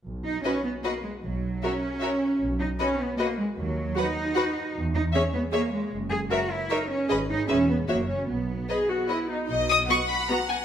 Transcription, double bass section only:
\new Staff \with { instrumentName = "Double bass section" } { \clef bass \time 3/4 \key b \major \tempo 4 = 153 b,,4 r2 | b,,4 r2 | b,,4 r2 | dis,4 r2 |
e,4 r2 | fis,,4 r2 | gis,,4 e,,4 fis,,4 | b,,4 r2 |
b,,4 r2 | }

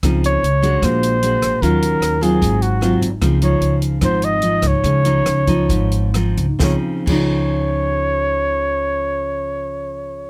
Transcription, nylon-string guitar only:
\new Staff \with { instrumentName = "Nylon-string guitar" } { \time 4/4 \key des \major \tempo 4 = 143 << { <f c' ees'>4 r8 <aes d' ges'>4. <aes d' ges'>4 | <ges des' f'>4. <ges c' f'>4. <ges c' f'>8 r8 | <f c' ees'>8 <f ees'>4. <f c' ees'>4 <f ees'>4~ | <f ees'>8 <f ees'>4 <f ees'>4. <f c' ees'>8 r8 |
<des f c' ees'>8 r8 <des f ees'>2.~ | <des f ees'>1 | } \\ { des2 bes,2 | ees2 aes,2 | des2 aes,2 | des2 aes,2 |
r1 | r1 | } >> }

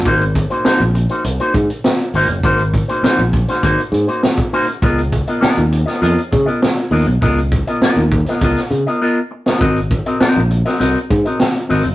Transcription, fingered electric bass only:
\new Staff \with { instrumentName = "Fingered electric bass" } { \clef bass \time 4/4 \key aes \mixolydian \tempo 4 = 100 aes,,8. r8 bes,,8 r16 c,16 r16 aes,16 r8. aes,,16 ges,,16 | aes,,8. r8 bes,,8 r16 aes,,16 r16 aes,16 r4 r16 | des,8. r8 ees,8 r16 f,16 r16 des16 r8. ees,16 ces,16 | des,8. r8 ees,8 r16 des,16 r16 des16 r4 r16 |
aes,,8. r8 bes,,8 r16 c,16 r16 aes,16 r8. aes,,16 ges,,16 | }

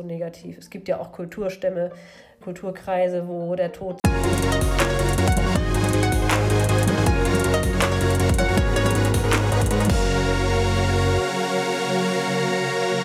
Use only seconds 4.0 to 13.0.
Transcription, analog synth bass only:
\new Staff \with { instrumentName = "Analog synth bass" } { \clef bass \time 4/4 \key fis \major \tempo 4 = 159 fis,,8 fis,,8 fis,,8 fis,,16 fis,,16 fis,,8 fis,,8 fis,8 fis,,16 fis,16 | gis,,8 gis,,8 gis,,8 gis,,16 gis,,16 gis,,8 gis,,8 gis,,8 gis,16 gis,,16 | fis,,8 fis,,8 fis,,8 fis,,16 fis,,16 fis,,8 fis,,8 fis,,8 fis,16 fis,,16 | gis,,8 gis,,8 gis,,8 gis,,16 gis,,16 gis,,8 gis,,8 gis,8 fis,,8~ |
fis,,2. r4 | r1 | }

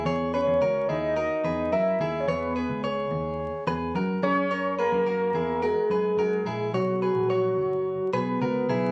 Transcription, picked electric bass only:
\new Staff \with { instrumentName = "Picked electric bass" } { \clef bass \time 4/4 \key e \lydian \tempo 4 = 108 e,8. e,16 cis,8 dis,8. r16 e,8 fis,8 dis,8 | e,8. cis,8. dis,8. r16 e,8 fis,8 fis,8~ | fis,8. fis,16 fis,8 e,8. r16 fis,8 fis,8 ais,,8 | b,,8. ais,,8. fis,,8. r16 b,,8 cis,8 b,,8 | }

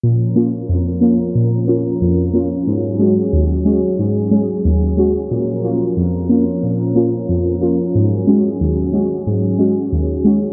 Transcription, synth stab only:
\new Staff \with { instrumentName = "Synth stab" } { \time 4/4 \key bes \minor \tempo 4 = 91 << { r8 <bes des' f'>8 r8 <bes des' f'>8 r8 <bes des' f'>8 r8 <bes des' f'>8 | r8 <aes des' ges'>8 r8 <aes des' ges'>8 r8 <aes des' aes'>8 r8 <aes des' ges'>8 | r8 <bes des' f'>8 r8 <bes des' f'>8 r8 <bes des' f'>8 r8 <bes des' f'>8 | r8 <aes des' ges'>8 r8 <aes des' ges'>8 r8 <aes des' ges'>8 r8 <aes des' ges'>8 | } \\ { bes,4 f,4 bes,4 f,4 | aes,4 ees,4 aes,4 ees,4 | bes,4 f,4 bes,4 f,4 | aes,4 ees,4 aes,4 ees,4 | } >> }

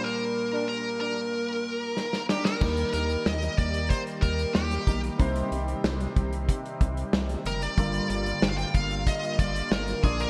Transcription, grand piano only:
<<
  \new Staff \with { instrumentName = "Grand piano" } { \time 4/4 \key g \phrygian \tempo 4 = 93 <g bes d' bes'>2.~ <g bes d' bes'>8 r8 | <g bes ees' bes'>2.~ <g bes ees' bes'>8 <g bes ees' bes'>8 | <g c' ees' c''>1 | <d g f' bes'>2.~ <d g f' bes'>8 <bes d' f' d''>8 | }
  \new Staff \with { instrumentName = "Grand piano" } { \clef bass \time 4/4 \key g \phrygian bes,4 r2. | ees4. r2 r8 | c4. r2 r8 | g,4. r2 bes,8 | }
>>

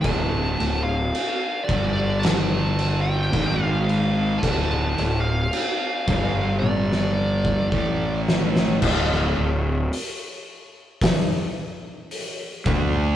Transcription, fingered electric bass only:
\new Staff \with { instrumentName = "Fingered electric bass" } { \clef bass \time 4/4 \key d \minor \tempo 4 = 55 d,,8 d,,8 r8 g,,4. gis,,4 | d,,8 d,,8 r8 g,,4. a,,4 | \key c \dorian d,,8 d,,8 r2 r8 d,8 | }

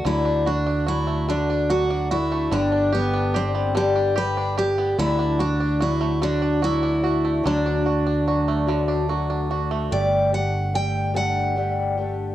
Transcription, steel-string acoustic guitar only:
\new Staff \with { instrumentName = "Steel-string acoustic guitar" } { \time 6/8 \key d \major \tempo 4. = 49 e'8 d'8 e'8 d'8 fis'8 e'8 | d'8 b8 c'8 g'8 b'8 g'8 | e'8 d'8 e'8 d'8 e'4 | d'2~ d'8 r8 |
d''8 fis''8 g''8 fis''4. | }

